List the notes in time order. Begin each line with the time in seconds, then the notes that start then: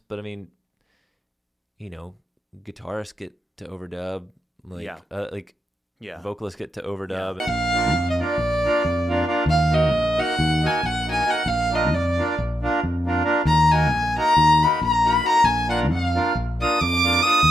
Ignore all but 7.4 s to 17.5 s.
7.47 A#1 F5
7.73 A#3 D4 F4 A#4
7.93 F2
8.10 D#5
8.19 A#3 D4 F4 A#4 D5
8.38 A#1
8.64 A#3 D4 F4 A#4
8.85 F2
9.08 A#3 D4 F4 A#4
9.26 A#3 D4 F4 A#4
9.46 D#2 F5
9.71 A#3 D#4 F#4 A#4 D#5
9.92 A#1
10.16 A#3 D#4 F#4 A#4 F#5
10.39 D#2
10.63 A#3 D#4 F#4 A#4 G#5
10.83 A#1 F#5
11.07 A#3 D#4 F#4 A#4 G#5
11.25 A#3 D#4 F#4 A#4
11.30 F#5
11.46 A#1 F5
11.71 A#3 D4 F4 A#4 D#5
11.92 F2 D5
12.18 A#3 D4 F4 A#4
12.38 A#1
12.62 A#3 D4 F4 A#4
12.83 F2
13.06 A#3 D4 F4 A#4
13.24 A#3 D4 F4 A#4
13.45 D#2 A#5
13.70 A#3 D#4 F#4 A#4 G#5
13.90 A#1
14.17 A#3 D#4 F#4 A#4 A#5
14.37 D#2
14.63 A#3 D#4 F#4 A#4 B5
14.81 A#1 A#5
15.05 A#3 D#4 F#4 A#4 B5
15.23 A#3 D#4 F#4 A#4 A#5
15.44 A#1 G#5
15.68 A#3 D4 F4 A#4 F#5
15.90 F2 F5
16.15 A#3 D4 F4 A#4
16.35 A#1
16.60 A#3 D4 F4 A#4 D#6
16.81 F2 D6
17.04 A#3 D4 F4 A#4
17.22 A#3 D4 F4 A#4 D#6
17.43 D#2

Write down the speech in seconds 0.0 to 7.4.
But I mean, you know, guitarists get to overdub, like Yeah. uh, like Yeah. vocalists get to overdub Yeah.